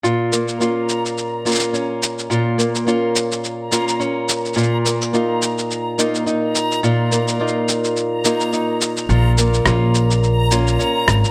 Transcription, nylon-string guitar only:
X:1
M:4/4
L:1/8
Q:"Swing 16ths" 1/4=106
K:Bbm
V:1 name="Nylon-string guitar"
[B,,F] B, [B,DF]3 [B,DF] D2 | [B,,F] B, [B,DF]3 [B,DF] D2 | [B,,F] B, [B,EF]3 [B,EF] E2 | [B,,F] B, [B,EF]3 [B,EF] E2 |
[B,,F] B, [B,DF]3 [B,DF] D2 |]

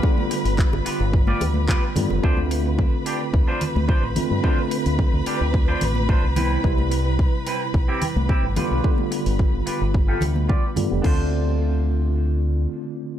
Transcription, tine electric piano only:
X:1
M:4/4
L:1/16
Q:1/4=109
K:Ddor
V:1 name="Tine electric piano"
[D,G,B,F]12- [D,G,B,F]2 [D,G,B,F]2 | [D,A,CF]12- [D,A,CF]2 [D,A,CF]2 | [D,A,CF]12- [D,A,CF]2 [C,G,B,E]2 | [C,G,EB]12- [C,G,EB]2 [D,G,B,F]2 |
[D,G,B,F]12- [D,G,B,F]2 [D,G,B,F] [D,G,B,G] | [D,A,CF]16 |]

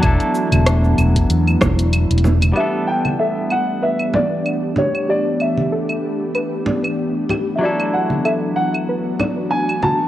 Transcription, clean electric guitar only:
X:1
M:4/4
L:1/8
Q:"Swing 16ths" 1/4=95
K:Edor
V:1 name="Clean electric guitar"
[F,DEA]6- [F,DEA] z | [G,B,DA]8- | [G,B,DA]8 | [F,DEA]8 |]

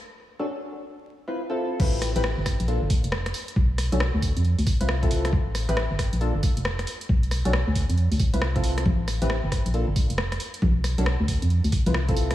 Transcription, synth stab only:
X:1
M:4/4
L:1/16
Q:"Swing 16ths" 1/4=136
K:Ddor
V:1 name="Synth stab"
z3 [^CD^FA] z6 z [=CE=FB] z [CEFA]3 | [CEGB]3 [CEGB] z4 [_B,DFA] z6 z | z3 [^CD^FA] z6 z [=CE=FB] z [CEFA]3 | z3 [CEGB] z4 [_B,DFA] z6 z |
z3 [^CD^FA] z6 z [=CE=FB] z [CEFA]3 | z3 [CEGB] z4 [_B,DFA] z6 z | z3 [^CD^FA] z6 z [=CE=FB] z [CEFA]3 |]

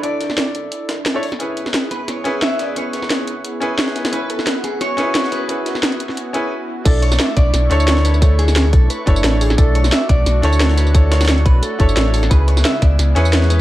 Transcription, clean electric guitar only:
X:1
M:4/4
L:1/8
Q:"Swing 16ths" 1/4=176
K:Bdor
V:1 name="Clean electric guitar"
d6 z2 | z3 B c2 e d | c6 z2 | B A2 G c3 B- |
B6 z2 | A c e d2 c2 B | A G2 A B3 G | A c e d2 c2 B |
A c2 B A3 A | B c e d2 c2 B |]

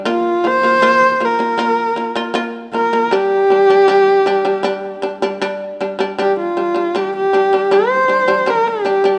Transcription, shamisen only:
X:1
M:4/4
L:1/16
Q:1/4=78
K:none
V:1 name="Shamisen"
[_B,F]2 [B,F] [B,F] [B,F]2 [B,F] [B,F] [B,F]2 [B,F] [B,F] [B,F]2 [B,F] [B,F] | [G,D]2 [G,D] [G,D] [G,D]2 [G,D] [G,D] [G,D]2 [G,D] [G,D] [G,D]2 [G,D] [G,D] | [G,D]2 [G,D] [G,D] [G,D]2 [G,D] [G,D] [G,D]2 [G,D] [G,D] [G,D]2 [G,D] [G,D] |]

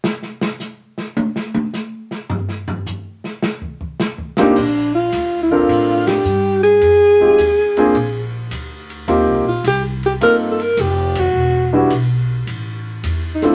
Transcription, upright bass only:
X:1
M:4/4
L:1/8
Q:"Swing" 1/4=106
K:Bb
V:1 name="Upright bass" clef=bass
z8 | z8 | B,,,2 D,,2 A,,2 G,,2 | F,,2 E,,2 B,,,2 D,,2 |
(3E,, C,, B,,, C,,2 G,,,2 F,,,2 | =E,,,2 =B,,,2 A,,,2 =E,,2 |]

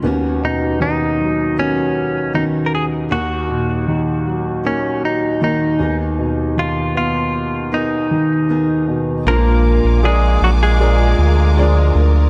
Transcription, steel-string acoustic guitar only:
X:1
M:4/4
L:1/8
Q:1/4=78
K:Bbphr
V:1 name="Steel-string acoustic guitar"
[^D,=B,^C^F]4 [D,B,CF]2 [D,B,CF]2 | [E,B,EG]4 [E,B,EG]2 [E,B,EG] [E,CEA]- | [E,CEA]4 [E,CEA]2 [E,CEA]2 | [B,,F,A,=DF]2 [F,A,DF]2 [F,A,DF]2 [F,A,DF]2 |]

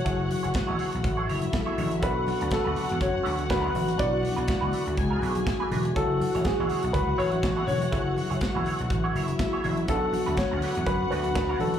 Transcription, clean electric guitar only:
X:1
M:4/4
L:1/16
Q:"Swing 16ths" 1/4=122
K:F#m
V:1 name="Clean electric guitar"
[A,EGc]2 z [A,EGc] z [A,EGc] [A,EGc] z2 [A,EGc] [A,EGc] z2 [A,EGc] [A,EGc]2 | [A,DFB]2 z [A,DFB] z [A,DFB] [A,DFB] z3 [A,DFB]2 z [A,DFB]2 z | [A,DFB]2 z [A,DFB] z [A,DFB] [A,DFB] z2 [A,DFB] [A,DFB] z2 [A,DFB] [A,DFB]2 | [A,EGc]2 z [A,EGc] z [A,EGc] [A,EGc] z3 [A,EGc]2 z [A,EGc]2 z |
[A,EGc]2 z [A,EGc] z [A,EGc] [A,EGc] z2 [A,EGc] [A,EGc] z2 [A,EGc] [A,EGc]2 | [A,DFB]2 z [A,DFB] z [A,DFB] [A,DFB] z3 [A,DFB]2 z [A,DFB]2 z |]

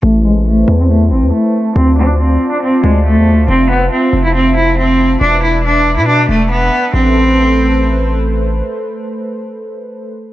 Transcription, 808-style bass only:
X:1
M:4/4
L:1/16
Q:1/4=139
K:Am
V:1 name="808-style bass" clef=bass
A,,,6 E,,4 ^G,,, E,, z4 | D,,6 z4 D,,3 E,,3/2 D,,3/2 | F,,,4 z2 F,,,8- F,,,2 | E,,,6- E,,, B,,3 E,,,4 z2 |
A,,,16 | z16 |]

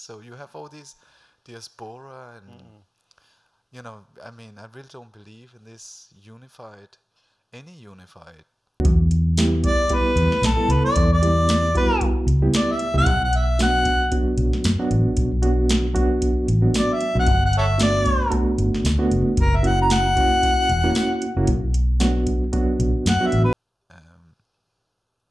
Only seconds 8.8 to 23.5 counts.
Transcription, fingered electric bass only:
X:1
M:4/4
L:1/16
Q:"Swing 16ths" 1/4=114
K:Bm
V:1 name="Fingered electric bass" clef=bass
E,,8 z2 E,, z B,,, z C,, z | E,,8 z2 C,,2 z3 C,, | B,,,8 z2 B,,, z F,, z A,,, z | B,,,8 z2 A,,,2 z3 B,,, |
G,,,8 z2 G,,, z D,, z F,,, z | F,,,8 z2 E,,,2 z3 F,,, | B,,,8 z2 B,,, z F,, z A,,, z |]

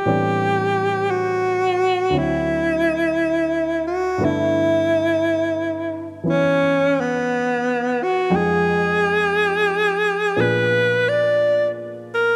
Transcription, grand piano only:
X:1
M:4/4
L:1/8
Q:"Swing" 1/4=58
K:Gphr
V:1 name="Grand piano"
[=A,,=E,G,=B,CD]4 [D,,D,^F,C=E]4 | [G,,D,=A,=B,=E]4 [=E,B,_DE]4 | [F,,F,A,Eg]4 [B,,F,_CDA]4 |]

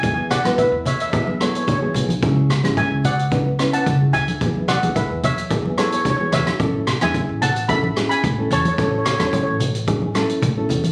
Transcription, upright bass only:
X:1
M:4/4
L:1/16
Q:1/4=110
K:A
V:1 name="Upright bass" clef=bass
E,,3 B,,,2 E,,6- E,, E,2 B,,,2 | C,,3 G,,,2 C,,6- C,, C,2 D,,2 | E,,3 B,,,2 E,,6- E,, E,2 E,,2 | A,,,3 E,,2 A,,,6- A,,, A,,2 E,,2 |
A,,,3 E,,2 A,,,6- A,,, A,,2 E,,2 |]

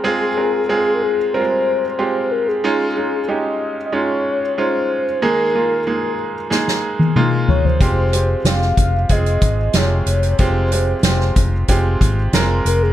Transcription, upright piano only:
X:1
M:4/4
L:1/8
Q:1/4=93
K:Fm
V:1 name="Upright piano"
[A,CFA] [A,CFB] [A,CFA] z [G,A,CFB] z [A,CFG] z | [A,DEF] [A,DEF] [A,DEG] z [A,DEF] z [A,DEF] z | [A,B,EA] [A,B,EF] [A,B,EA] z [A,B,EA] z [A,B,EF] z | [A,CFG] [A,CFG] [A,CFG] z [A,CFA] z [C,A,FG] z |
[A,CFG] [A,CFG] [A,CFG] z [A,CFG] z [A,CFB] z |]
V:2 name="Upright piano" clef=bass
z8 | z8 | E,3 z4 z | z8 |
z8 |]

